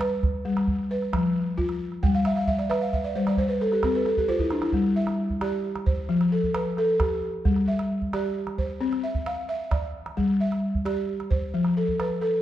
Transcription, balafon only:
Already playing: D5
0.00 B4
0.45 G3
0.91 B4
1.13 F3
1.58 F4
2.03 G3 G5
2.14 F5
2.26 E5
2.36 F5
2.48 E5
2.58 D5
2.70 B4 E5
2.81 F5
2.93 E5
3.04 D5
3.15 G3 C5
3.27 D5
3.38 C5
3.48 B4
3.61 A4
3.72 G4
3.84 C4 A4
3.95 B4
4.06 A4
4.18 G4
4.28 F4 C5
4.39 E4
4.52 D4
4.62 E4
4.74 G3
4.96 E5
5.41 G4 D5
5.86 C5
6.09 F3
6.32 A4
6.55 B4
6.78 A4
7.01 G4
7.45 G3
7.68 E5
8.13 G4 D5
8.58 C5
8.81 C4
9.03 E5
9.26 F5
9.49 E5
9.71 D5
10.17 G3
10.41 E5
10.85 G4 D5
11.30 C5
11.54 F3
11.77 A4
12.00 B4
12.21 A4

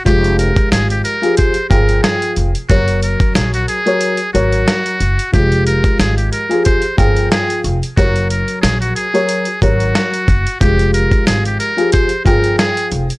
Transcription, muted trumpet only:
0.05 G4
0.39 A#4
0.72 G#4
0.90 G4
1.04 A#4
1.37 C5
1.70 A#4
2.03 G#4
2.69 F#4
3.03 A#4
3.35 G#4
3.54 F#4
3.68 G#4
4.33 F#4
5.33 G4
5.67 A#4
6.00 G#4
6.17 G4
6.32 A#4
6.65 C5
6.98 A#4
7.32 G#4
7.97 F#4
8.31 A#4
8.62 G#4
8.81 F#4
8.96 G#4
9.62 F#4
10.60 G4
10.94 A#4
11.27 G#4
11.46 G4
11.60 A#4
11.93 C5
12.25 A#4
12.59 G#4

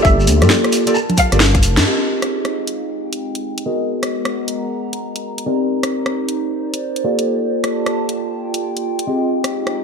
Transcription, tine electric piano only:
Already playing: A#3 F4 G4 A4 D5
0.42 A#3 F4 G4 A4 D5
0.87 A#3 F4 G4 A4 D5
1.32 A#3 F4 G4 A4 D5
1.85 C4 F4 G4 G#4 D#5
3.66 B3 F#4 G#4 A#4 D#5
5.46 C4 D#4 G4 A#4 D5
7.04 A#3 F4 G4 A4 D5
9.07 C4 F4 G4 G#4 D#5

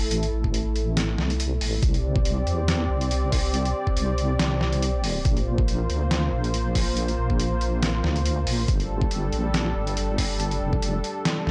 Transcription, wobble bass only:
Already playing: A1
0.33 A1
1.18 C2
1.61 A1
1.83 C2
2.47 E2
2.90 C2
3.97 C2
4.40 C2
5.25 A#1
5.90 D2
6.32 A#1
7.18 A#1
8.04 D2
8.47 A#1
8.68 G1
9.33 A#1
9.76 G1
10.61 F1
11.47 D2

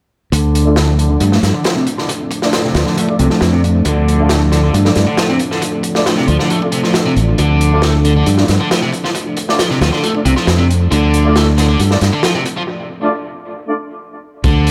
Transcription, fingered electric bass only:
0.32 D2
1.21 G2
1.43 G2
2.75 D2
3.19 C2
3.41 F2
3.86 D2
4.74 G2
4.96 G2
6.28 D2
7.17 A1
7.39 D2
8.27 G2
8.49 G2
9.81 D2
10.25 C2
10.47 F2
10.92 D2
11.79 G2
12.01 G2
14.44 D2

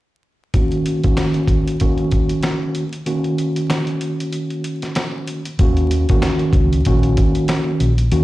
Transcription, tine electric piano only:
0.55 D#3 A#3 C#4 F#4
1.04 D#3 A#3 C#4 F#4
1.81 D#3 A#3 C#4 F#4
3.06 D#3 A#3 C#4 F#4
5.60 D#3 A#3 C#4 F#4
6.10 D#3 A#3 C#4 F#4
6.86 D#3 A#3 C#4 F#4
8.12 D#3 A#3 C#4 F#4

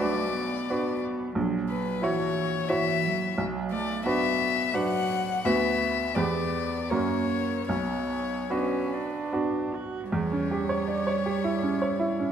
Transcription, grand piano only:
Already playing: B1
0.00 D4 F#4 B4
0.70 D4 F#4 B4
1.35 A#1
2.02 E4 F#4 C#5
2.69 E4 F#4 C#5
3.38 B1
4.06 D4 F#4 B4
4.74 D4 F#4 B4
5.45 D2 B3 F#4 B4
6.16 E2 B3 G4 B4
6.91 F#2 A#3 C#4 F#4
7.69 B1
8.50 B3 D4 F#4
9.33 B3 D4 F#4
10.12 E2
10.32 C#4
10.51 G4
10.69 C#5
10.88 D5
11.07 C#5
11.26 G4
11.44 E4
11.63 C#4
11.82 C#5
12.00 E4
12.19 C#4

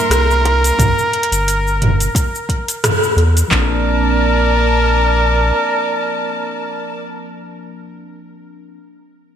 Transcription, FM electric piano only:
Already playing: G3 A#3 D4 E4
3.48 F3 A#3
3.53 C4 D4

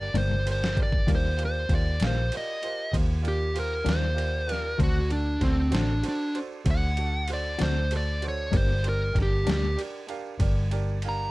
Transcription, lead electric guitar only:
Already playing: D5
0.18 C5
0.52 C5
0.83 D5
1.15 C5
1.45 C5
1.75 D5
2.07 C5
2.37 D#5
3.28 G4
3.60 A#4
3.90 C5
4.53 A#4
4.83 F#4
5.12 D4
5.43 C4
5.74 D4
6.08 D4
6.71 F#5
7.33 D5
7.63 C5
7.97 D5
8.28 C#5
8.57 C5
8.89 A#4
9.22 G4
9.52 G4
11.09 A#5

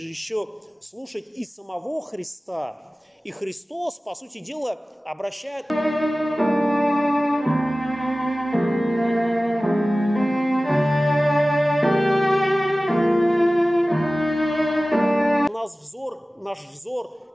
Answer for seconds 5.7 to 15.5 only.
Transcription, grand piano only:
Already playing: D#2 G3 A#3 D#4
6.38 G3 A#3 D#4
7.46 D#2
8.54 F3 G#3 C4
9.63 F3 G#3 C4
10.69 D2
11.82 F3 G#3 A#3
12.89 F3 G#3 A#3
13.91 D#2
14.92 G3 A#3

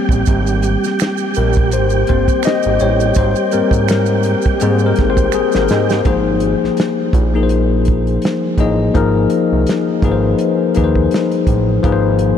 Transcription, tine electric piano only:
Already playing: G3 A#3 C4
1.37 A#4
1.74 C5
2.08 G3 A#3 C4 C5
2.45 D#5
2.81 C#5
3.17 C5
3.53 G3 A#3 C4 A#4
3.90 A#4
4.61 G3 A#3 C4 G#4
4.86 A#4
5.10 C5
5.34 G#4
5.59 A#4
6.04 F3 A#3 D#4 G#4 C5
7.34 F3 A#3 D#4 G#4 A#4
7.43 C5
8.58 F3 A#3 D#4 G#4 D#5
8.94 F3 A#3 D#4 G#4 A#4
10.03 F3 A#3 D#4 G#4 B4
10.12 C5
10.75 F3 A#3 D#4 G#4 B4
10.84 C5
11.83 F3 A#3 D#4 G#4 B4
11.92 C5

